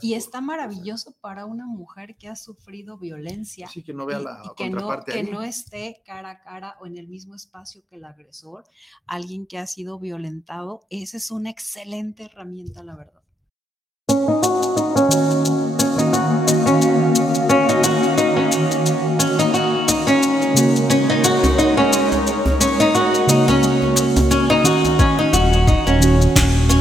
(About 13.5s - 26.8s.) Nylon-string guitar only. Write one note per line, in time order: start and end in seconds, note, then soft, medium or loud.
14.09 14.27 C#4 medium
14.28 14.42 D#4 medium
14.42 14.75 F#4 medium
14.76 14.94 D#4 medium
14.96 15.62 C#4 medium
15.79 15.97 C#4 medium
15.98 16.12 D#4 medium
16.13 16.46 F#4 medium
16.47 16.65 D#4 medium
16.66 17.32 C#4 medium
17.49 17.68 C#4 medium
17.69 17.83 D#4 medium
17.84 18.16 F#4 medium
18.17 18.35 D#4 medium
18.36 19.03 C#4 medium
19.19 19.38 C#4 medium
19.39 19.53 D#4 medium
19.54 19.87 F#4 medium
19.88 20.06 D#4 medium
20.07 20.73 C#4 medium
20.90 21.08 C#4 medium
21.10 21.24 D#4 loud
21.24 21.57 F#4 medium
21.58 21.76 D#4 medium
21.77 22.44 C#4 medium
22.60 22.79 C#4 medium
22.80 22.94 D#4 medium
22.95 23.27 F#4 medium
23.29 23.46 D#4 medium
23.48 24.14 C#4 medium
24.31 24.49 C#4 medium
24.50 24.64 D#4 medium
24.65 24.98 F#4 medium
24.99 25.18 C#4 medium
25.19 25.33 D#4 medium
25.33 25.66 F#4 medium
25.67 25.85 D#4 medium
25.87 26.53 C#4 medium
26.69 26.81 C#4 medium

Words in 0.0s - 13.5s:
Y por- está maravilloso para una mujer que ha sufrido violencia. Sí, que no vea y- la y que no, contraparte que ahí. no esté cara a cara o en el mismo espacio que el agresor, alguien que ha sido violentado, esa es una excelente herramienta, la verdad.